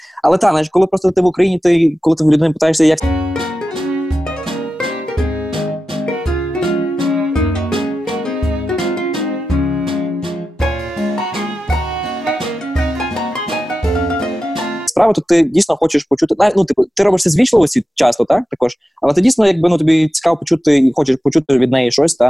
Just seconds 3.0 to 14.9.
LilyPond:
<<
  \new Staff \with { instrumentName = "Hollow-body jazz guitar" } { \time 3/4 \key des \major \tempo 4 = 167 << { bes'4 bes'8. aes'16 ges'4 | r8 ees''16 des''16 ees''4 c''8. bes'16 | aes'4. r4 bes'8 | aes'8. ges'16 f'4 des'4 |
ees'8 ges'8 aes'4 bes'8 aes'8~ | aes'8. ges'16 f'8 f'8 ees'4 | des'2 r4 | \key bes \minor aes''4. bes''8 c'''4 |
bes''4. ges''8 ees''8 f''8 | ges''8 aes''8 bes''8 c'''8 aes''8 ges''8 | \tuplet 3/2 { f''8 f''8 f''8 } ees''8 f''8 a''8. r16 | } \\ { des'4. r4. | r2. | c'4. r4. | f'4. r4. |
bes4. r4 c'8~ | c'4 r2 | f2 r4 | des''4. r4. |
ges''4. r4. | ees''4. r4. | a'4. r4. | } >> }
  \new Staff \with { instrumentName = "Violin" } { \time 3/4 \key des \major ges'4 ges'8. f'16 des'4 | r8 c''16 bes'16 bes'4 g'8. g'16 | ees'4. r4 ges'8 | f'8. ees'16 des'4 aes4 |
bes8 ees'8 des'4 ges'8 ees'8~ | ees'8. ees'16 c'8 des'8 c'4 | aes2 r4 | \key bes \minor f'4. ges'8 aes'4 |
ges'4. ees'8 bes8 des'8 | ees'8 f'8 ges'8 aes'8 ees'8 ees'8 | \tuplet 3/2 { c'8 des'8 des'8 } c'8 des'8 f'8. r16 | }
  \new Staff \with { instrumentName = "Steel-string acoustic guitar" } { \time 3/4 \key des \major ges,4 <ges bes des' ges'>8 r8 <ges bes des' ges'>8 r8 | ees4 <g bes des' ees'>8 r8 <g bes des' ees'>8 r8 | aes,4 <ees aes c' ees'>8 r8 <ees aes c' ees'>8 r8 | des4 <f aes des' ees'>8 r8 <f aes des' ees'>8 r8 |
ges,4 <ges aes bes des'>8 r8 <ges aes bes des'>8 r8 | aes,4 <ges aes c' ees'>8 r8 <ges aes c' ees'>8 r8 | des4 <f aes des' f'>8 r8 <f aes des' f'>8 r8 | \key bes \minor bes,4 <aes bes des' f'>8 r8 <aes bes des' f'>8 r8 |
ees4 <bes des' ees' ges'>8 r8 <bes des' ees' ges'>8 r8 | c4 <bes c' ees' ges'>8 r8 <bes c' ees' ges'>8 r8 | f,4 <a c' ees' f'>8 r8 <a c' ees' f'>8 r8 | }
  \new DrumStaff \with { instrumentName = "Drums" } \drummode { \time 3/4 <hh bd>4 <hh sn>4 <hh sn>4 | <hh bd>4 <hh sn>4 <hh sn>4 | <hh bd>4 <hh sn>4 <hh sn>4 | <hh bd>4 <hh sn>4 <hh sn>4 |
<hh bd>4 <hh sn>4 <hh sn>4 | <hh bd>4 <hh sn>4 <hh sn>4 | <hh bd>4 <hh sn>4 <hh sn>4 | <bd cymr>8 cymr8 cymr4 <cymr sn>4 |
<bd cymr>4 cymr4 <cymr sn>4 | <bd cymr>8 cymr8 cymr4 <cymr sn>4 | <bd cymr>4 cymr4 <cymr sn>4 | }
>>